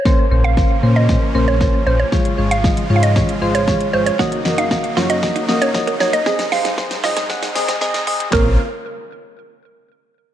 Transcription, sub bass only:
\new Staff \with { instrumentName = "Sub bass" } { \clef bass \time 4/4 \key bes \minor \tempo 4 = 116 r8 bes,,4 bes,4 bes,,4 bes,,8 | r8 aes,,4 aes,4 aes,,4 aes,,8 | r8 ges,,4 ges,4 ges,,4 ges,,8 | r8 aes,,4 aes,4 aes,,4 aes,,16 r16 |
bes,,8 r2. r8 | }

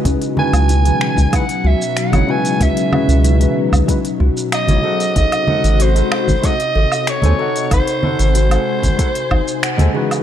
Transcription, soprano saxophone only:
\new Staff \with { instrumentName = "Soprano saxophone" } { \time 4/4 \key gis \phrygian \tempo 4 = 94 r8 gis''4. fis''8 e''8 fis''8 gis''8 | e''4. r4. dis''4 | dis''4 bis'4 dis''4 cis''4 | bis'4 bis'2~ bis'8 r8 | }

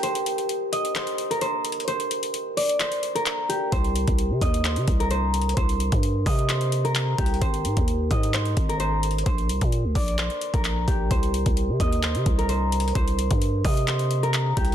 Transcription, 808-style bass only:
\new Staff \with { instrumentName = "808-style bass" } { \clef bass \time 4/4 \key c \minor \tempo 4 = 130 r1 | r1 | c,8. c,8 c16 ees,8. c16 c,4. | c,8. g,8. c2 c,8 |
aes,,8 aes,16 ees,8. aes,4 aes,,4. | bes,,8 c,16 bes,8 d,16 bes,,8. r8 bes,,8. bes,,8 | c,8. c,8 c16 ees,8. c16 c,4. | c,8. g,8. c2 c,8 | }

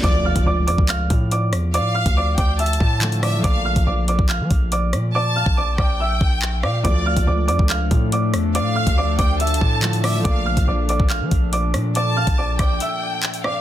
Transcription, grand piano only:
\new Staff \with { instrumentName = "Grand piano" } { \time 4/4 \key d \minor \tempo 4 = 141 <d'' d'''>8 <f'' f'''>8 <d'' d'''>8 <d'' d'''>8 <f'' f'''>4 <d'' d'''>4 | <d'' d'''>8 <f'' f'''>8 <d'' d'''>8 <d'' d'''>8 <e'' e'''>4. <d'' d'''>8 | <d'' d'''>8 <f'' f'''>8 <d'' d'''>8 <d'' d'''>8 <f'' f'''>4 <d'' d'''>4 | <d'' d'''>8 <f'' f'''>8 <d'' d'''>8 <d'' d'''>8 <e'' e'''>4. <d'' d'''>8 |
<d'' d'''>8 <f'' f'''>8 <d'' d'''>8 <d'' d'''>8 <f'' f'''>4 <d'' d'''>4 | <d'' d'''>8 <f'' f'''>8 <d'' d'''>8 <d'' d'''>8 <e'' e'''>4. <d'' d'''>8 | <d'' d'''>8 <f'' f'''>8 <d'' d'''>8 <d'' d'''>8 <f'' f'''>4 <d'' d'''>4 | <d'' d'''>8 <f'' f'''>8 <d'' d'''>8 <d'' d'''>8 <e'' e'''>4. <d'' d'''>8 | }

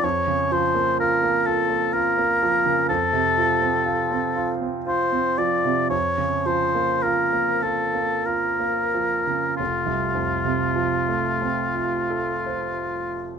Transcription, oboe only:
\new Staff \with { instrumentName = "Oboe" } { \time 3/4 \key f \major \tempo 4 = 55 des''8 c''8 bes'8 a'8 bes'4 | a'4. r8 c''8 d''8 | des''8 c''8 bes'8 a'8 bes'4 | f'2. | }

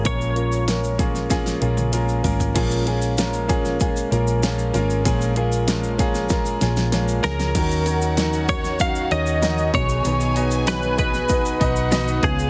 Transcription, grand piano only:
<<
  \new Staff \with { instrumentName = "Grand piano" } { \time 4/4 \key bes \phrygian \tempo 4 = 96 <bes des' f' bes'>8 <bes des' f' bes'>8 <bes des' f' bes'>8 <bes des' f' aes'>8 <bes des' f' aes'>8 <bes des' f' aes'>8 <bes des' f' bes'>8 <bes des' f' bes'>8 | <bes des' f' aes'>8 <bes des' f' aes'>8 <bes des' f' bes'>8 <bes des' f' aes'>8 <bes des' f' aes'>8 <bes des' f' bes'>8 <bes des' f' aes'>8 <bes des' f' bes'>8 | <bes des' f' aes'>8 <bes des' f' aes'>8 <bes des' f' bes'>8 <bes des' f' aes'>8 <bes des' f' bes'>8 <bes des' f' aes'>8 <bes des' f' aes'>8 <bes des' f' aes'>8 | <des' ees' ges' bes' des''>8 <des' ees' ges' bes' des''>8 <des' ees' ges' bes' des''>8 <des' ees' ges'>8 <des' ees' ges' bes'>8 <des' ees' ges' bes' des''>8 <des' ees' ges' bes' ees''>8 <b dis' fis' b' dis''>8~ |
<b dis' fis' b' dis''>8 <b dis' fis' b' dis''>8 <b dis' fis' b' des''>8 <b dis' fis' b' dis''>8 <b dis' fis' b' dis''>8 <b dis' fis' b' dis''>8 <b dis' fis' b' dis''>8 <des' f' aes' ces'' des''>8 | }
  \new Staff \with { instrumentName = "Grand piano" } { \clef bass \time 4/4 \key bes \phrygian bes,4. r2 r8 | bes,4. r2 r8 | bes,4. r2 r8 | ees4. r2 b,8~ |
b,4 r2 r8 des8 | }
>>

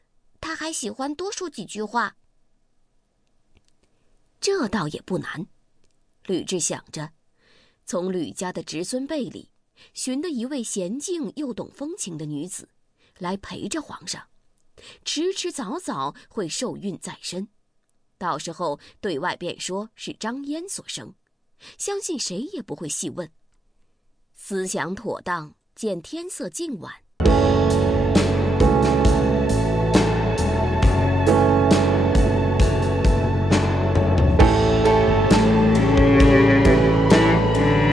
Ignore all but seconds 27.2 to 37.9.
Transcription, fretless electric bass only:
\new Staff \with { instrumentName = "Fretless electric bass" } { \clef bass \time 4/4 \key fis \phrygian \tempo 4 = 67 fis,,8. fis,,8. cis,4 a,,4 e,,8 | fis,,4. fis,,4 fis,,4. | a,,8. g,,16 a,,4. a,,4. | }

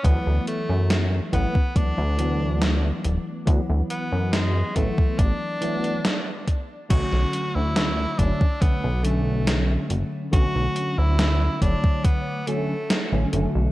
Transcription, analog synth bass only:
\new Staff \with { instrumentName = "Analog synth bass" } { \clef bass \time 4/4 \key b \minor \tempo 4 = 70 d,16 d,16 r16 fis,8 r16 a,,16 r16 d,16 d,4 r16 d,,16 r16 | d,16 d,16 r16 fis,8 r16 a,,16 r16 a,,16 r4. r16 | b,,16 b,,16 r16 d,8 r16 fis,,16 r16 b,,16 b,,4 r16 fis,,16 r16 | b,,16 b,,16 r16 d,8 r16 fis,,16 r4. a,,16 fis,,16 b,,16 | }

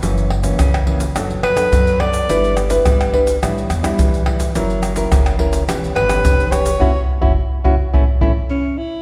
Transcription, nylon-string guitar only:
\new Staff \with { instrumentName = "Nylon-string guitar" } { \time 4/4 \key fis \phrygian \tempo 4 = 106 << { <e ais cis'>8 r16 <e ais cis'>8. <e ais cis'>16 r16 <b d' a'>8 r16 <b d' a'>8. <b d' a'>8 | <d' e' b'>8 r16 <d' e' b'>8. <d' e' b'>16 r16 <g d' e'>8 r16 <g d' e'>8. <g d' e'>8 | <cis' e' ais'>8. <cis' e' ais'>8. <cis' e' ais'>8 <cis' g' b'>8. <cis' g' b'>8. <cis' g' b'>16 r16 | <cis' e' fis'>16 r8 <cis' e' fis'>16 r8 <cis' e' fis'>16 r16 <a cis' e'>16 r16 <a cis' e'>16 r4 r16 | } \\ { fis,4 cis4 fis4 fis4 | g4 g4 a,4 e4 | fis4 cis4 e4 e4 | r1 | } >> }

